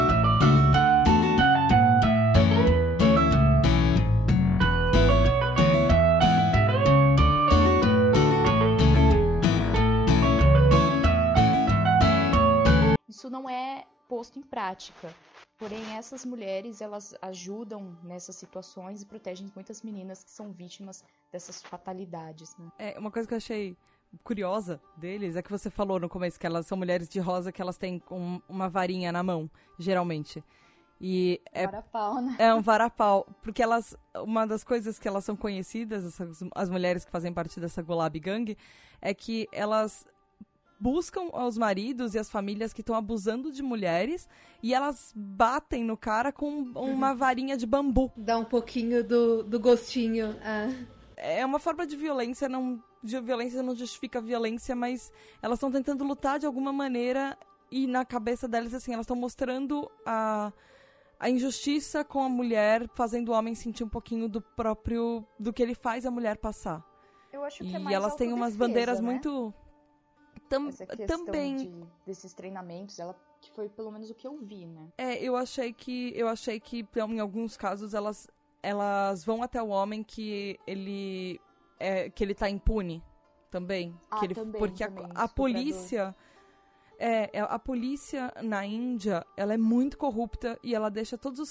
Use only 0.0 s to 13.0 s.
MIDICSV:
0, 0, Header, 1, 5, 480
1, 0, Start_track
1, 0, Key_signature, 3, "major"
1, 0, Tempo, 322061
1, 1091, Time_signature, 4, 2, 24, 8
1, 19311, End_track
2, 0, Start_track
2, 0, Title_t, "Clean electric guitar"
2, 0, Program_c, 0, 27
2, 133, Note_on_c, 0, 76, 93
2, 356, Note_off_c, 0, 76, 0
2, 362, Note_on_c, 0, 74, 90
2, 619, Note_off_c, 0, 74, 0
2, 619, Note_on_c, 0, 76, 97
2, 1101, Note_off_c, 0, 76, 0
2, 1107, Note_on_c, 0, 78, 114
2, 1582, Note_off_c, 0, 78, 0
2, 1588, Note_on_c, 0, 81, 99
2, 1804, Note_off_c, 0, 81, 0
2, 1843, Note_on_c, 0, 81, 100
2, 2063, Note_off_c, 0, 81, 0
2, 2069, Note_on_c, 0, 78, 106
2, 2308, Note_off_c, 0, 78, 0
2, 2316, Note_on_c, 0, 81, 107
2, 2537, Note_off_c, 0, 81, 0
2, 2542, Note_on_c, 0, 78, 103
2, 2985, Note_off_c, 0, 78, 0
2, 3028, Note_on_c, 0, 76, 109
2, 3505, Note_on_c, 0, 73, 94
2, 3516, Note_off_c, 0, 76, 0
2, 3579, Note_off_c, 0, 73, 0
2, 3743, Note_on_c, 0, 71, 87
2, 4481, Note_off_c, 0, 71, 0
2, 4481, Note_on_c, 0, 73, 88
2, 4711, Note_off_c, 0, 73, 0
2, 4717, Note_on_c, 0, 76, 83
2, 5377, Note_off_c, 0, 76, 0
2, 6861, Note_on_c, 0, 71, 98
2, 7529, Note_off_c, 0, 71, 0
2, 7582, Note_on_c, 0, 73, 99
2, 7801, Note_off_c, 0, 73, 0
2, 7819, Note_on_c, 0, 73, 92
2, 8064, Note_off_c, 0, 73, 0
2, 8070, Note_on_c, 0, 71, 94
2, 8145, Note_off_c, 0, 71, 0
2, 8291, Note_on_c, 0, 73, 99
2, 8781, Note_off_c, 0, 73, 0
2, 8787, Note_on_c, 0, 76, 115
2, 9242, Note_off_c, 0, 76, 0
2, 9248, Note_on_c, 0, 78, 105
2, 9699, Note_off_c, 0, 78, 0
2, 9739, Note_on_c, 0, 76, 100
2, 9960, Note_off_c, 0, 76, 0
2, 9966, Note_on_c, 0, 73, 103
2, 10688, Note_off_c, 0, 73, 0
2, 10694, Note_on_c, 0, 74, 118
2, 11141, Note_off_c, 0, 74, 0
2, 11147, Note_on_c, 0, 73, 100
2, 11607, Note_off_c, 0, 73, 0
2, 11652, Note_on_c, 0, 71, 94
2, 12114, Note_off_c, 0, 71, 0
2, 12120, Note_on_c, 0, 69, 95
2, 12588, Note_on_c, 0, 73, 106
2, 12623, Note_off_c, 0, 69, 0
2, 12830, Note_on_c, 0, 69, 91
2, 12850, Note_off_c, 0, 73, 0
2, 13314, Note_off_c, 0, 69, 0
2, 13332, Note_on_c, 0, 69, 85
2, 13561, Note_off_c, 0, 69, 0
2, 13561, Note_on_c, 0, 68, 79
2, 14048, Note_off_c, 0, 68, 0
2, 14518, Note_on_c, 0, 69, 100
2, 15195, Note_off_c, 0, 69, 0
2, 15238, Note_on_c, 0, 73, 88
2, 15468, Note_off_c, 0, 73, 0
2, 15486, Note_on_c, 0, 73, 97
2, 15713, Note_off_c, 0, 73, 0
2, 15723, Note_on_c, 0, 71, 89
2, 15962, Note_on_c, 0, 73, 94
2, 15976, Note_off_c, 0, 71, 0
2, 16414, Note_off_c, 0, 73, 0
2, 16452, Note_on_c, 0, 76, 117
2, 16916, Note_off_c, 0, 76, 0
2, 16922, Note_on_c, 0, 78, 100
2, 17374, Note_off_c, 0, 78, 0
2, 17399, Note_on_c, 0, 76, 106
2, 17653, Note_off_c, 0, 76, 0
2, 17667, Note_on_c, 0, 78, 102
2, 17892, Note_off_c, 0, 78, 0
2, 17898, Note_on_c, 0, 76, 105
2, 18370, Note_off_c, 0, 76, 0
2, 18376, Note_on_c, 0, 73, 109
2, 18868, Note_off_c, 0, 73, 0
2, 18871, Note_on_c, 0, 71, 89
2, 19085, Note_off_c, 0, 71, 0
2, 19108, Note_on_c, 0, 69, 90
2, 19311, Note_off_c, 0, 69, 0
2, 19311, End_track
3, 0, Start_track
3, 0, Title_t, "Steel-string acoustic guitar"
3, 0, Program_c, 1, 25
3, 143, Note_on_c, 1, 45, 90
3, 603, Note_on_c, 1, 50, 95
3, 614, Note_on_c, 1, 57, 88
3, 626, Note_on_c, 1, 66, 93
3, 627, Note_on_c, 1, 62, 87
3, 819, Note_off_c, 1, 66, 0
3, 837, Note_on_c, 1, 66, 61
3, 838, Note_off_c, 1, 50, 0
3, 843, Note_off_c, 1, 57, 0
3, 844, Note_off_c, 1, 62, 0
3, 862, Note_on_c, 1, 62, 48
3, 1050, Note_off_c, 1, 45, 0
3, 1075, Note_off_c, 1, 66, 0
3, 1088, Note_off_c, 1, 62, 0
3, 1105, Note_on_c, 1, 50, 97
3, 1548, Note_off_c, 1, 50, 0
3, 1566, Note_on_c, 1, 50, 84
3, 1576, Note_on_c, 1, 57, 81
3, 1581, Note_on_c, 1, 62, 84
3, 1586, Note_on_c, 1, 66, 94
3, 1800, Note_off_c, 1, 50, 0
3, 1802, Note_off_c, 1, 66, 0
3, 1805, Note_off_c, 1, 57, 0
3, 1807, Note_off_c, 1, 62, 0
3, 1820, Note_on_c, 1, 66, 68
3, 1833, Note_on_c, 1, 62, 51
3, 2047, Note_off_c, 1, 66, 0
3, 2052, Note_on_c, 1, 49, 87
3, 2054, Note_off_c, 1, 62, 0
3, 2509, Note_off_c, 1, 49, 0
3, 2523, Note_on_c, 1, 44, 87
3, 2985, Note_off_c, 1, 44, 0
3, 3006, Note_on_c, 1, 45, 97
3, 3491, Note_on_c, 1, 52, 87
3, 3499, Note_on_c, 1, 57, 87
3, 3504, Note_on_c, 1, 61, 98
3, 3515, Note_on_c, 1, 64, 92
3, 3923, Note_off_c, 1, 45, 0
3, 3949, Note_off_c, 1, 52, 0
3, 3953, Note_off_c, 1, 57, 0
3, 3956, Note_off_c, 1, 61, 0
3, 3961, Note_off_c, 1, 64, 0
3, 3980, Note_on_c, 1, 40, 81
3, 4463, Note_on_c, 1, 52, 84
3, 4473, Note_on_c, 1, 57, 94
3, 4489, Note_on_c, 1, 61, 96
3, 4491, Note_on_c, 1, 64, 91
3, 4690, Note_off_c, 1, 52, 0
3, 4695, Note_off_c, 1, 57, 0
3, 4703, Note_off_c, 1, 61, 0
3, 4704, Note_off_c, 1, 64, 0
3, 4721, Note_on_c, 1, 64, 67
3, 4740, Note_on_c, 1, 61, 53
3, 4890, Note_off_c, 1, 40, 0
3, 4939, Note_off_c, 1, 64, 0
3, 4949, Note_off_c, 1, 61, 0
3, 4951, Note_on_c, 1, 45, 96
3, 5419, Note_on_c, 1, 52, 86
3, 5420, Note_on_c, 1, 57, 97
3, 5428, Note_on_c, 1, 61, 95
3, 5440, Note_on_c, 1, 64, 83
3, 5857, Note_off_c, 1, 45, 0
3, 5874, Note_off_c, 1, 52, 0
3, 5875, Note_off_c, 1, 57, 0
3, 5879, Note_off_c, 1, 61, 0
3, 5885, Note_off_c, 1, 64, 0
3, 5915, Note_on_c, 1, 44, 82
3, 6362, Note_off_c, 1, 44, 0
3, 6393, Note_on_c, 1, 54, 86
3, 6841, Note_off_c, 1, 54, 0
3, 6876, Note_on_c, 1, 40, 89
3, 7349, Note_on_c, 1, 52, 84
3, 7355, Note_on_c, 1, 56, 83
3, 7365, Note_on_c, 1, 59, 90
3, 7375, Note_on_c, 1, 64, 91
3, 7574, Note_off_c, 1, 52, 0
3, 7576, Note_off_c, 1, 64, 0
3, 7577, Note_off_c, 1, 56, 0
3, 7582, Note_off_c, 1, 59, 0
3, 7594, Note_on_c, 1, 64, 64
3, 7617, Note_on_c, 1, 59, 47
3, 7779, Note_off_c, 1, 40, 0
3, 7816, Note_off_c, 1, 64, 0
3, 7828, Note_off_c, 1, 59, 0
3, 7834, Note_on_c, 1, 47, 83
3, 8310, Note_on_c, 1, 56, 86
3, 8312, Note_on_c, 1, 52, 90
3, 8323, Note_on_c, 1, 59, 97
3, 8336, Note_on_c, 1, 64, 104
3, 8529, Note_off_c, 1, 64, 0
3, 8534, Note_off_c, 1, 56, 0
3, 8535, Note_off_c, 1, 52, 0
3, 8541, Note_off_c, 1, 59, 0
3, 8547, Note_on_c, 1, 64, 59
3, 8574, Note_on_c, 1, 59, 46
3, 8738, Note_off_c, 1, 47, 0
3, 8773, Note_off_c, 1, 64, 0
3, 8786, Note_off_c, 1, 59, 0
3, 8792, Note_on_c, 1, 40, 95
3, 9259, Note_on_c, 1, 52, 84
3, 9267, Note_on_c, 1, 56, 87
3, 9278, Note_on_c, 1, 59, 91
3, 9287, Note_on_c, 1, 64, 93
3, 9483, Note_off_c, 1, 64, 0
3, 9489, Note_off_c, 1, 52, 0
3, 9493, Note_off_c, 1, 56, 0
3, 9498, Note_off_c, 1, 59, 0
3, 9500, Note_on_c, 1, 64, 65
3, 9526, Note_on_c, 1, 59, 52
3, 9697, Note_off_c, 1, 40, 0
3, 9730, Note_off_c, 1, 64, 0
3, 9742, Note_off_c, 1, 59, 0
3, 9745, Note_on_c, 1, 47, 88
3, 10198, Note_off_c, 1, 47, 0
3, 10220, Note_on_c, 1, 49, 89
3, 10675, Note_off_c, 1, 49, 0
3, 10694, Note_on_c, 1, 50, 96
3, 11164, Note_off_c, 1, 50, 0
3, 11182, Note_on_c, 1, 50, 90
3, 11188, Note_on_c, 1, 57, 86
3, 11201, Note_on_c, 1, 62, 97
3, 11201, Note_on_c, 1, 66, 91
3, 11385, Note_off_c, 1, 66, 0
3, 11403, Note_on_c, 1, 66, 64
3, 11410, Note_off_c, 1, 50, 0
3, 11413, Note_off_c, 1, 57, 0
3, 11413, Note_off_c, 1, 62, 0
3, 11431, Note_on_c, 1, 62, 49
3, 11640, Note_off_c, 1, 66, 0
3, 11655, Note_off_c, 1, 62, 0
3, 11662, Note_on_c, 1, 45, 88
3, 12138, Note_on_c, 1, 50, 90
3, 12140, Note_on_c, 1, 57, 92
3, 12153, Note_on_c, 1, 62, 98
3, 12157, Note_on_c, 1, 66, 101
3, 12362, Note_off_c, 1, 66, 0
3, 12368, Note_off_c, 1, 50, 0
3, 12369, Note_off_c, 1, 57, 0
3, 12375, Note_off_c, 1, 62, 0
3, 12380, Note_on_c, 1, 66, 65
3, 12401, Note_on_c, 1, 62, 53
3, 12571, Note_off_c, 1, 45, 0
3, 12609, Note_off_c, 1, 66, 0
3, 12615, Note_on_c, 1, 45, 99
3, 12620, Note_off_c, 1, 62, 0
3, 13098, Note_on_c, 1, 52, 84
3, 13109, Note_on_c, 1, 57, 84
3, 13120, Note_on_c, 1, 61, 88
3, 13123, Note_on_c, 1, 64, 97
3, 13325, Note_off_c, 1, 64, 0
3, 13327, Note_off_c, 1, 52, 0
3, 13333, Note_off_c, 1, 57, 0
3, 13339, Note_off_c, 1, 61, 0
3, 13343, Note_on_c, 1, 64, 66
3, 13365, Note_on_c, 1, 61, 50
3, 13527, Note_off_c, 1, 45, 0
3, 13570, Note_off_c, 1, 64, 0
3, 13576, Note_on_c, 1, 40, 89
3, 13581, Note_off_c, 1, 61, 0
3, 14056, Note_on_c, 1, 52, 89
3, 14062, Note_on_c, 1, 56, 90
3, 14069, Note_on_c, 1, 59, 86
3, 14070, Note_on_c, 1, 64, 102
3, 14274, Note_off_c, 1, 64, 0
3, 14286, Note_off_c, 1, 52, 0
3, 14289, Note_off_c, 1, 56, 0
3, 14292, Note_on_c, 1, 64, 58
3, 14293, Note_off_c, 1, 59, 0
3, 14315, Note_on_c, 1, 59, 45
3, 14487, Note_off_c, 1, 40, 0
3, 14524, Note_off_c, 1, 64, 0
3, 14536, Note_off_c, 1, 59, 0
3, 14543, Note_on_c, 1, 45, 92
3, 15016, Note_on_c, 1, 52, 91
3, 15017, Note_on_c, 1, 57, 89
3, 15030, Note_on_c, 1, 61, 85
3, 15030, Note_on_c, 1, 64, 92
3, 15242, Note_off_c, 1, 64, 0
3, 15246, Note_off_c, 1, 52, 0
3, 15247, Note_off_c, 1, 57, 0
3, 15253, Note_off_c, 1, 61, 0
3, 15260, Note_on_c, 1, 64, 66
3, 15282, Note_on_c, 1, 61, 47
3, 15451, Note_off_c, 1, 45, 0
3, 15488, Note_off_c, 1, 64, 0
3, 15499, Note_off_c, 1, 61, 0
3, 15512, Note_on_c, 1, 40, 89
3, 15964, Note_on_c, 1, 52, 90
3, 15975, Note_on_c, 1, 57, 86
3, 15982, Note_on_c, 1, 61, 97
3, 15985, Note_on_c, 1, 64, 95
3, 16199, Note_off_c, 1, 52, 0
3, 16205, Note_off_c, 1, 57, 0
3, 16209, Note_off_c, 1, 61, 0
3, 16210, Note_off_c, 1, 64, 0
3, 16228, Note_on_c, 1, 64, 65
3, 16246, Note_on_c, 1, 61, 49
3, 16415, Note_off_c, 1, 40, 0
3, 16451, Note_off_c, 1, 64, 0
3, 16459, Note_on_c, 1, 45, 96
3, 16460, Note_off_c, 1, 61, 0
3, 16938, Note_on_c, 1, 52, 80
3, 16947, Note_on_c, 1, 57, 89
3, 16957, Note_on_c, 1, 61, 88
3, 16962, Note_on_c, 1, 64, 96
3, 17166, Note_off_c, 1, 52, 0
3, 17166, Note_off_c, 1, 64, 0
3, 17170, Note_off_c, 1, 57, 0
3, 17176, Note_off_c, 1, 61, 0
3, 17184, Note_on_c, 1, 64, 70
3, 17203, Note_on_c, 1, 61, 52
3, 17368, Note_off_c, 1, 45, 0
3, 17409, Note_off_c, 1, 64, 0
3, 17419, Note_off_c, 1, 61, 0
3, 17429, Note_on_c, 1, 40, 81
3, 17892, Note_on_c, 1, 52, 92
3, 17900, Note_on_c, 1, 57, 84
3, 17911, Note_on_c, 1, 61, 98
3, 17912, Note_on_c, 1, 64, 92
3, 18332, Note_off_c, 1, 40, 0
3, 18348, Note_off_c, 1, 52, 0
3, 18352, Note_off_c, 1, 57, 0
3, 18358, Note_off_c, 1, 61, 0
3, 18358, Note_off_c, 1, 64, 0
3, 18383, Note_on_c, 1, 45, 92
3, 18854, Note_on_c, 1, 52, 84
3, 18862, Note_on_c, 1, 57, 89
3, 18870, Note_on_c, 1, 61, 91
3, 18875, Note_on_c, 1, 64, 91
3, 19289, Note_off_c, 1, 45, 0
3, 19309, Note_off_c, 1, 52, 0
3, 19311, Note_off_c, 1, 57, 0
3, 19311, Note_off_c, 1, 61, 0
3, 19311, Note_off_c, 1, 64, 0
3, 19311, End_track
4, 0, Start_track
4, 0, Title_t, "Upright bass"
4, 0, Program_c, 2, 32
4, 131, Note_on_c, 2, 33, 91
4, 597, Note_off_c, 2, 33, 0
4, 603, Note_on_c, 2, 37, 98
4, 1073, Note_off_c, 2, 37, 0
4, 1082, Note_on_c, 2, 38, 89
4, 1553, Note_off_c, 2, 38, 0
4, 1574, Note_on_c, 2, 40, 103
4, 2039, Note_off_c, 2, 40, 0
4, 2050, Note_on_c, 2, 42, 85
4, 2518, Note_off_c, 2, 42, 0
4, 2538, Note_on_c, 2, 46, 94
4, 3002, Note_off_c, 2, 46, 0
4, 3016, Note_on_c, 2, 45, 92
4, 3481, Note_off_c, 2, 45, 0
4, 3491, Note_on_c, 2, 42, 98
4, 3959, Note_off_c, 2, 42, 0
4, 3975, Note_on_c, 2, 40, 87
4, 4441, Note_off_c, 2, 40, 0
4, 4456, Note_on_c, 2, 38, 87
4, 4922, Note_off_c, 2, 38, 0
4, 4930, Note_on_c, 2, 37, 92
4, 5399, Note_off_c, 2, 37, 0
4, 5417, Note_on_c, 2, 35, 97
4, 5883, Note_off_c, 2, 35, 0
4, 5898, Note_on_c, 2, 33, 90
4, 6363, Note_off_c, 2, 33, 0
4, 6382, Note_on_c, 2, 29, 95
4, 6845, Note_off_c, 2, 29, 0
4, 6870, Note_on_c, 2, 28, 91
4, 7330, Note_off_c, 2, 28, 0
4, 7350, Note_on_c, 2, 32, 99
4, 7810, Note_off_c, 2, 32, 0
4, 7827, Note_on_c, 2, 35, 79
4, 8289, Note_off_c, 2, 35, 0
4, 8315, Note_on_c, 2, 38, 98
4, 8772, Note_off_c, 2, 38, 0
4, 8783, Note_on_c, 2, 40, 94
4, 9246, Note_off_c, 2, 40, 0
4, 9263, Note_on_c, 2, 44, 100
4, 9726, Note_off_c, 2, 44, 0
4, 9739, Note_on_c, 2, 44, 88
4, 10204, Note_off_c, 2, 44, 0
4, 10212, Note_on_c, 2, 37, 88
4, 10681, Note_off_c, 2, 37, 0
4, 10703, Note_on_c, 2, 38, 92
4, 10924, Note_off_c, 2, 38, 0
4, 11192, Note_on_c, 2, 40, 99
4, 11650, Note_off_c, 2, 40, 0
4, 11664, Note_on_c, 2, 42, 83
4, 12126, Note_off_c, 2, 42, 0
4, 12140, Note_on_c, 2, 38, 93
4, 12600, Note_off_c, 2, 38, 0
4, 12609, Note_on_c, 2, 33, 99
4, 13078, Note_off_c, 2, 33, 0
4, 13093, Note_on_c, 2, 37, 100
4, 13560, Note_off_c, 2, 37, 0
4, 13568, Note_on_c, 2, 28, 88
4, 14037, Note_off_c, 2, 28, 0
4, 14044, Note_on_c, 2, 32, 97
4, 14515, Note_off_c, 2, 32, 0
4, 14521, Note_on_c, 2, 33, 89
4, 14993, Note_off_c, 2, 33, 0
4, 15010, Note_on_c, 2, 35, 97
4, 15478, Note_off_c, 2, 35, 0
4, 15484, Note_on_c, 2, 37, 92
4, 15951, Note_off_c, 2, 37, 0
4, 15960, Note_on_c, 2, 38, 92
4, 16432, Note_off_c, 2, 38, 0
4, 16443, Note_on_c, 2, 40, 93
4, 16914, Note_off_c, 2, 40, 0
4, 16935, Note_on_c, 2, 45, 101
4, 17157, Note_off_c, 2, 45, 0
4, 17400, Note_on_c, 2, 44, 92
4, 17872, Note_off_c, 2, 44, 0
4, 17894, Note_on_c, 2, 42, 99
4, 18359, Note_off_c, 2, 42, 0
4, 18370, Note_on_c, 2, 40, 88
4, 18836, Note_off_c, 2, 40, 0
4, 18856, Note_on_c, 2, 38, 103
4, 19311, Note_off_c, 2, 38, 0
4, 19311, End_track
5, 0, Start_track
5, 0, Title_t, "Muted upright bass strokes"
5, 10947, Note_on_c, 9, 29, 43
5, 11096, Note_off_c, 9, 29, 0
5, 17180, Note_on_c, 9, 29, 44
5, 17329, Note_off_c, 9, 29, 0
5, 19311, End_track
0, 0, End_of_file